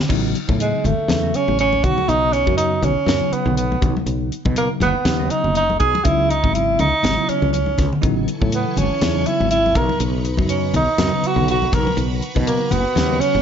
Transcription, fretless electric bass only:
0.10 0.33 A1 medium
0.49 0.72 A2 medium
0.84 0.97 G#1 medium
0.98 muted fretless electric bass stroke soft
1.08 1.32 E2 medium
1.34 muted fretless electric bass stroke soft
1.48 1.81 A1 medium
1.84 1.96 B1 medium
2.08 2.44 B1 medium
2.48 2.80 F#2 medium
2.82 2.95 B1 medium
3.06 3.20 F#2 medium
3.32 muted fretless electric bass stroke soft
3.46 3.79 B1 medium
3.82 3.95 B1 loud
4.06 4.29 B1 medium
4.46 4.68 B2 medium
4.80 4.93 F#1 medium
4.94 muted fretless electric bass stroke soft
5.05 5.28 D#2 medium
5.31 muted fretless electric bass stroke soft
5.44 5.77 F#1 medium
5.80 5.93 B1 medium
6.05 6.41 C#2 medium
6.44 6.77 G#1 medium
6.79 6.92 C#2 medium
7.04 7.16 G#1 medium
7.29 muted fretless electric bass stroke soft
7.42 7.75 C#2 medium
7.79 7.91 C#2 medium
8.03 8.26 A1 medium
8.42 8.64 A2 medium
8.76 8.89 G#1 medium
8.90 muted fretless electric bass stroke soft
9.02 9.24 E2 medium
9.26 muted fretless electric bass stroke soft
9.40 9.73 G#1 medium
9.76 9.88 B1 medium
10.00 10.36 B1 medium
10.39 10.72 F#2 medium
10.74 10.87 B1 medium
10.98 11.11 F#2 medium
11.23 muted fretless electric bass stroke soft
11.36 11.70 B1 medium
11.73 11.86 B1 medium
11.97 12.20 B1 medium
12.37 12.59 B2 medium
12.71 12.84 F#1 medium
12.85 muted fretless electric bass stroke soft
12.96 13.19 D#2 medium
13.20 muted fretless electric bass stroke soft
13.35 13.42 F#1 medium

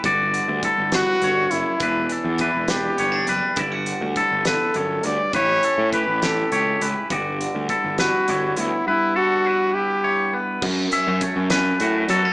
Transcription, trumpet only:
0.92 1.53 F#4 loud
1.51 2.10 E4 medium
2.40 2.71 E4 medium
2.70 3.36 G4 medium
4.46 5.06 A4 medium
5.05 5.34 D5 medium
5.34 5.89 C#5 loud
5.93 6.26 B4 medium
6.24 6.90 A4 medium
8.01 8.60 F#4 medium
8.58 8.87 E4 medium
8.88 9.18 E4 medium
9.16 9.75 F#4 loud
9.74 10.40 G4 medium

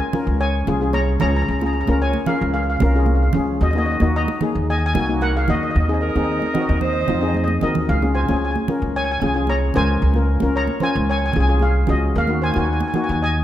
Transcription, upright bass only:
0.27 0.64 C#2 loud
0.68 1.17 C2 loud
1.21 1.45 C#2 loud
1.48 1.85 C#2 medium
1.88 2.12 C#2 medium
2.41 2.78 C#2 loud
2.82 3.31 C2 loud
3.34 3.59 C#2 medium
3.61 3.98 D#2 loud
4.01 4.26 D#2 medium
4.55 4.92 D#2 loud
4.95 5.44 C2 loud
5.49 5.73 D#2 medium
5.75 6.12 D#2 loud
6.15 6.40 D#2 medium
6.69 7.05 D#2 loud
7.09 7.58 F2 medium
7.62 7.86 D#2 medium
7.89 8.25 C#2 loud
8.29 8.53 C#2 medium
8.82 9.18 C#2 medium
9.22 9.71 C2 loud
9.75 10.00 C#2 loud
10.02 10.39 C#2 loud
10.42 10.66 C#2 medium
10.95 11.32 C#2 loud
11.36 11.85 C2 loud
11.89 12.13 C#2 loud
12.15 12.52 D#2 medium
12.56 12.80 D#2 medium
13.09 13.43 D#2 loud

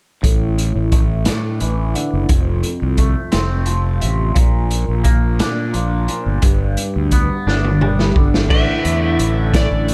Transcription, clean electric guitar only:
0.23 1.95 A2 medium
0.92 2.30 A3 medium
1.26 2.29 D4 medium
1.61 2.30 E3 medium
1.94 2.29 D3 medium
2.29 4.02 F2 medium
2.98 4.36 A3 medium
3.32 4.36 C4 medium
3.66 4.36 F3 medium
4.01 4.34 C3 medium
4.35 6.07 A#2 medium
5.04 6.42 A#3 medium
5.40 7.47 D4 medium
5.73 6.42 F3 medium
6.08 6.43 A#2 medium
6.42 8.15 G2 medium
7.13 8.50 B3 medium
7.47 8.50 D4 medium
7.81 8.50 G3 medium
8.16 8.49 D3 medium
8.49 9.94 A2 medium
8.49 9.94 D3 medium
8.49 9.94 E3 medium
8.49 9.94 A3 medium
8.49 9.94 D4 medium

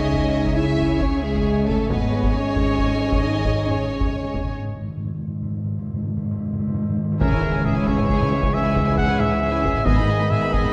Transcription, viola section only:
0.00 1.86 G#4 medium
0.00 1.86 C#5 medium
1.90 4.52 G#4 medium
1.90 4.52 C#5 medium
7.20 7.31 C#4 soft
7.31 7.43 E4 soft
7.42 7.54 C#4 soft
7.53 7.65 E4 soft
7.64 7.75 C#4 soft
7.75 7.87 E4 soft
7.87 7.98 C#4 soft
7.99 8.10 E4 soft
8.09 8.20 C#4 soft
8.19 8.31 E4 soft
8.30 8.42 C#4 soft
8.42 8.53 E4 soft
8.52 8.63 C#4 soft
8.64 8.76 E4 medium
8.75 8.87 C#4 soft
8.87 8.98 E4 soft
8.98 9.08 C#4 medium
9.09 9.20 E4 medium
9.19 9.31 C#4 medium
9.31 9.42 E4 soft
9.42 9.52 C#4 soft
9.51 9.64 E4 soft
9.64 9.75 C#4 soft
9.74 9.86 E4 medium
9.85 9.96 B3 medium
9.97 10.08 D#4 soft
10.08 10.20 B3 soft
10.19 10.30 D#4 soft
10.31 10.41 B3 soft
10.41 10.53 D#4 medium
10.53 10.64 B3 soft
10.64 10.72 D#4 soft

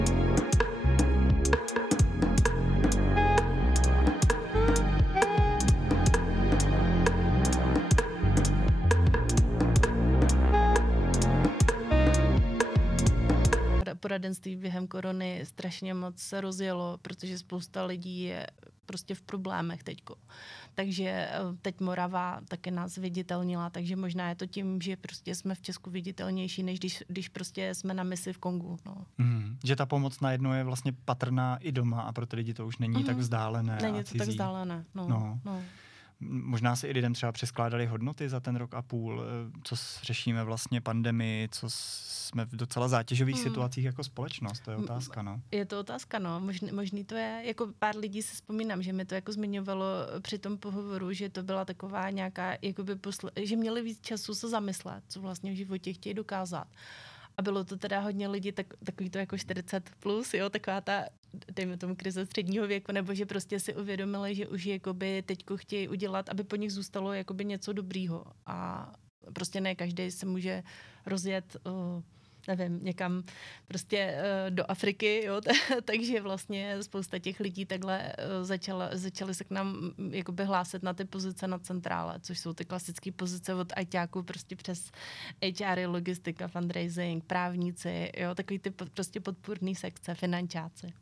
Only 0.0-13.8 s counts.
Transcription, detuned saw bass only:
0.00 0.36 F1 loud
0.84 1.32 C2 loud
1.30 1.53 C#2 medium
1.99 2.70 F1 loud
2.68 3.14 G1 loud
3.15 3.62 F1 loud
3.61 4.06 C2 loud
4.53 4.98 G1 medium
5.45 5.67 C2 loud
5.68 6.39 F1 loud
6.37 6.83 G1 loud
6.83 7.31 F1 medium
7.30 7.75 C2 loud
8.22 8.67 G1 loud
8.83 9.15 F2 loud
9.14 9.36 A#1 loud
9.38 10.08 A#1 loud
10.06 10.52 C2 loud
10.53 11.00 A#1 loud
10.99 11.44 F1 loud
11.91 12.36 C2 loud
12.83 13.05 F1 loud
13.06 13.77 A#1 loud
13.76 13.81 C2 loud

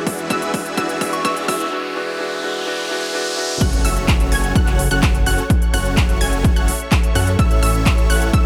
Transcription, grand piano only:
0.00 0.28 E3 medium
0.00 0.28 G#3 medium
0.00 0.29 D4 medium
0.00 0.29 F#4 medium
0.29 0.75 E3 medium
0.29 0.75 G#3 medium
0.29 0.76 D4 medium
0.29 0.76 F#4 medium
0.76 1.22 E3 medium
0.76 1.23 G#3 medium
0.76 1.23 D4 medium
0.76 1.23 F#4 medium
1.24 1.69 E3 medium
1.24 1.70 G#3 medium
1.24 1.70 D4 medium
1.24 1.71 F#4 medium
1.71 1.93 E3 medium
1.71 1.94 G#3 medium
1.71 1.94 D4 medium
1.71 1.94 F#4 medium
1.94 2.17 E3 medium
1.94 2.17 G#3 medium
1.94 2.18 D4 medium
1.94 2.18 F#4 loud
2.18 2.40 E3 medium
2.18 2.41 G#3 medium
2.18 2.41 D4 medium
2.18 2.42 F#4 loud
2.42 2.64 E3 medium
2.42 2.64 G#3 medium
2.42 2.65 D4 medium
2.42 2.65 F#4 loud
2.65 2.87 E3 medium
2.65 2.88 G#3 medium
2.65 2.88 D4 medium
2.65 2.89 F#4 loud
2.89 3.11 E3 medium
2.89 3.12 G#3 medium
2.89 3.12 D4 medium
2.89 3.12 F#4 loud
3.12 3.35 E3 medium
3.12 3.35 G#3 medium
3.12 3.36 D4 medium
3.12 3.36 F#4 loud
3.36 3.59 E3 medium
3.36 3.59 G#3 medium
3.36 3.59 D4 medium
3.36 3.60 F#4 medium

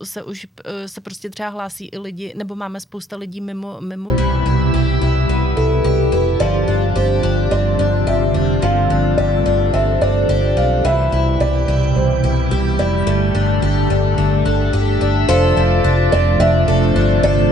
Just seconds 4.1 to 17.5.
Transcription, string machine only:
4.10 6.36 B2 medium
4.10 6.37 C3 medium
4.10 10.81 G3 medium
4.10 6.36 E4 medium
4.10 6.37 G4 medium
6.41 10.81 D3 medium
6.41 10.81 C4 medium
6.41 10.81 F4 medium
6.41 8.61 G4 medium
8.63 10.83 A4 medium
10.85 13.05 B2 medium
10.85 13.05 C3 medium
10.85 15.26 G3 medium
10.85 13.05 E4 medium
10.85 15.26 G4 medium
13.07 15.27 D3 medium
13.07 15.27 A3 medium
13.07 15.27 A4 medium
15.29 17.52 C3 medium
15.29 17.52 F3 medium
15.29 17.52 A3 medium
15.29 17.52 D4 medium
15.29 17.52 F4 medium

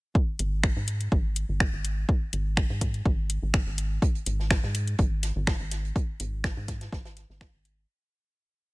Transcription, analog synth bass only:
0.39 0.72 G#1 loud
0.76 1.08 G#2 medium
1.12 1.44 G#1 medium
1.49 1.68 G#1 medium
1.73 2.05 G#1 medium
2.33 2.65 G#1 medium
2.70 3.02 G#2 medium
3.06 3.38 G#1 medium
3.42 3.61 G#1 medium
3.67 3.98 G#1 medium
4.26 4.59 G#1 loud
4.63 4.95 G#2 medium
4.99 5.32 G#1 medium
5.36 5.55 G#1 loud
5.60 5.92 G#1 medium
6.20 6.53 G#1 loud
6.57 6.89 G#2 medium
6.92 7.25 G#1 medium
7.30 7.48 G#1 loud
7.54 7.85 G#1 medium

